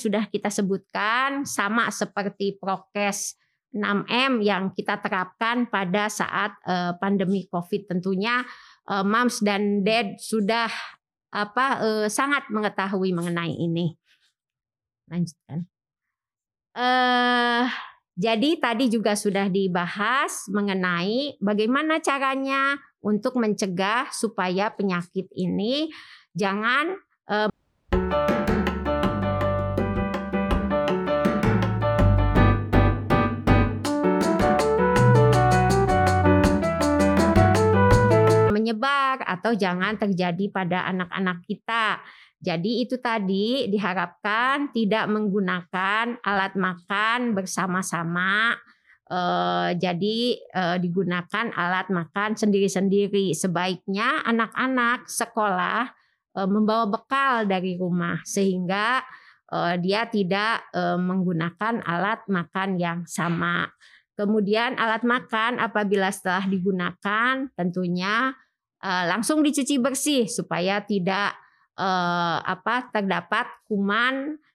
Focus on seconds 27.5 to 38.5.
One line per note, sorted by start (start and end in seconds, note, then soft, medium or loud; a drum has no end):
27.92 28.44 D2 medium
27.92 28.08 F#3 medium
27.92 28.08 F#4 medium
27.92 28.08 A4 soft
27.92 high bongo medium
27.92 high conga soft
28.10 28.41 D3 medium
28.10 28.41 D4 medium
28.10 28.41 D5 medium
28.10 high bongo soft
28.10 high conga soft
28.28 high bongo medium
28.28 high conga medium
28.48 28.99 D2 medium
28.48 28.78 F#3 medium
28.48 28.79 F#4 medium
28.48 28.79 A4 medium
28.48 high conga medium
28.66 high bongo medium
28.66 high conga soft
28.85 29.16 D3 medium
28.85 29.16 D4 medium
28.85 29.16 D5 medium
28.85 high bongo soft
28.85 high conga soft
29.03 29.90 G1 medium
29.03 high bongo medium
29.03 low bongo medium
29.03 high conga medium
29.22 29.37 D3 medium
29.22 29.38 D4 medium
29.22 29.38 D5 medium
29.22 high bongo soft
29.22 high conga soft
29.41 29.71 D3 medium
29.41 29.71 D4 medium
29.41 29.71 D5 medium
29.41 high bongo medium
29.41 high conga soft
29.59 high bongo soft
29.59 high conga soft
29.77 29.93 G3 medium
29.77 29.93 G4 medium
29.77 29.93 B4 soft
29.77 high bongo medium
29.77 high conga medium
29.96 30.48 D2 medium
29.96 30.26 G3 medium
29.96 30.27 G4 medium
29.96 30.27 B4 medium
29.96 high conga soft
30.14 high bongo medium
30.14 high conga soft
30.33 30.63 G3 medium
30.33 30.63 G4 medium
30.33 30.64 B4 medium
30.33 high bongo soft
30.33 high conga soft
30.51 31.38 D2 medium
30.51 high bongo medium
30.51 low bongo medium
30.51 high conga medium
30.70 30.85 D3 medium
30.70 30.85 D4 medium
30.70 30.86 D5 medium
30.70 high conga soft
30.88 31.04 F#3 medium
30.88 31.04 F#4 medium
30.88 31.04 A4 medium
30.88 high bongo medium
30.88 high conga soft
31.06 31.37 D3 medium
31.06 31.37 D4 medium
31.06 31.38 D5 medium
31.06 high bongo soft
31.06 high conga soft
31.25 high bongo medium
31.25 high conga medium
31.43 31.95 A1 medium
31.43 31.74 F#3 medium
31.43 31.75 F#4 medium
31.43 31.75 A4 medium
31.43 high conga medium
31.62 high bongo medium
31.62 high conga soft
31.81 32.12 D3 medium
31.81 32.12 D4 medium
31.81 32.12 D5 medium
31.81 high bongo soft
31.81 high conga soft
31.98 32.34 G1 medium
31.98 high bongo medium
31.98 low bongo medium
31.98 high conga medium
32.17 32.33 D3 medium
32.17 32.33 D4 medium
32.17 32.34 D5 medium
32.17 high bongo soft
32.17 high conga soft
32.35 32.50 G1 medium
32.35 32.48 B3 medium
32.35 32.48 D4 medium
32.35 32.49 G4 medium
32.35 low bongo medium
32.35 low conga medium
32.73 32.87 G1 medium
32.73 32.85 B3 medium
32.73 32.85 D4 medium
32.73 32.85 G4 medium
32.73 low bongo medium
32.73 low conga medium
33.10 33.24 G1 medium
33.10 33.22 B3 medium
33.10 33.22 D4 medium
33.10 33.22 G4 medium
33.10 low bongo medium
33.10 low conga medium
33.47 33.61 G1 medium
33.47 33.60 B3 medium
33.47 33.60 D4 medium
33.47 33.60 G4 medium
33.47 low bongo medium
33.47 low conga medium
33.85 34.19 D4 medium
33.85 high bongo medium
33.85 high conga soft
33.85 maracas medium
34.03 34.34 F#3 medium
34.03 34.34 F#4 medium
34.03 34.34 A4 medium
34.03 high bongo soft
34.03 high conga soft
34.21 34.40 E4 medium
34.21 high bongo medium
34.21 high conga medium
34.21 maracas medium
34.39 34.91 D2 medium
34.39 34.71 D3 medium
34.39 34.71 D4 medium
34.39 34.62 F#4 medium
34.39 34.71 D5 medium
34.39 high conga medium
34.39 maracas soft
34.59 34.80 A4 medium
34.59 high bongo medium
34.59 high conga soft
34.59 maracas medium
34.77 35.08 F#3 medium
34.77 35.08 F#4 medium
34.77 35.08 A4 medium
34.77 35.16 B4 medium
34.77 high bongo soft
34.77 high conga soft
34.95 35.82 B1 medium
34.95 high bongo medium
34.95 low bongo medium
34.95 high conga medium
34.95 maracas medium
35.14 35.30 D3 medium
35.14 35.30 D4 medium
35.14 35.33 A4 medium
35.14 35.30 D5 medium
35.14 high bongo soft
35.14 high conga soft
35.14 maracas soft
35.32 35.48 D3 medium
35.32 35.48 D4 medium
35.32 35.71 F#4 medium
35.32 35.48 D5 medium
35.32 high bongo medium
35.32 high conga soft
35.32 maracas medium
35.51 35.81 F#3 medium
35.51 35.82 F#4 medium
35.51 35.82 B4 medium
35.51 high bongo soft
35.51 high conga soft
35.51 maracas medium
35.70 35.87 G4 medium
35.70 high bongo medium
35.70 high conga medium
35.70 maracas medium
35.87 36.39 F#2 medium
35.87 36.18 D3 medium
35.87 36.19 D4 medium
35.87 36.22 F#4 medium
35.87 36.19 D5 medium
35.87 high conga soft
35.87 maracas soft
36.07 high bongo medium
36.07 high conga soft
36.07 maracas medium
36.24 36.55 F#3 medium
36.24 36.59 D4 medium
36.24 36.55 F#4 medium
36.24 36.56 B4 medium
36.24 high bongo soft
36.24 high conga soft
36.43 37.30 E2 medium
36.43 high bongo medium
36.43 low bongo medium
36.43 high conga medium
36.43 maracas medium
36.62 36.92 E3 medium
36.62 36.92 E4 medium
36.62 36.92 E5 medium
36.62 high conga soft
36.62 maracas soft
36.80 37.19 D4 medium
36.80 high bongo medium
36.80 high conga soft
36.80 maracas medium
36.99 37.29 G3 medium
36.99 37.29 G4 medium
36.99 37.30 B4 medium
36.99 high bongo soft
36.99 high conga soft
36.99 maracas medium
37.17 37.35 E4 medium
37.17 high bongo medium
37.17 high conga medium
37.17 maracas medium
37.35 37.87 G2 medium
37.35 37.66 E3 medium
37.35 37.67 E4 medium
37.35 37.57 F#4 medium
37.35 37.67 E5 medium
37.35 high conga medium
37.35 maracas soft
37.54 37.74 A4 medium
37.54 high bongo medium
37.54 high conga soft
37.54 maracas medium
37.73 38.03 G3 medium
37.73 38.04 G4 medium
37.73 38.04 B4 medium
37.73 38.13 B4 medium
37.73 high bongo soft
37.73 high conga soft
37.91 38.50 A2 medium
37.91 high bongo medium
37.91 low bongo medium
37.91 high conga medium
37.91 maracas medium
38.09 38.25 E3 medium
38.09 38.25 E4 medium
38.09 38.50 A4 medium
38.09 38.26 E5 medium
38.09 high bongo soft
38.09 high conga soft
38.09 maracas soft
38.27 38.44 E3 medium
38.27 38.44 E4 medium
38.27 38.44 E5 medium
38.27 high bongo medium
38.27 high conga soft
38.27 maracas medium
38.46 38.50 A3 medium
38.46 high bongo soft
38.46 high conga soft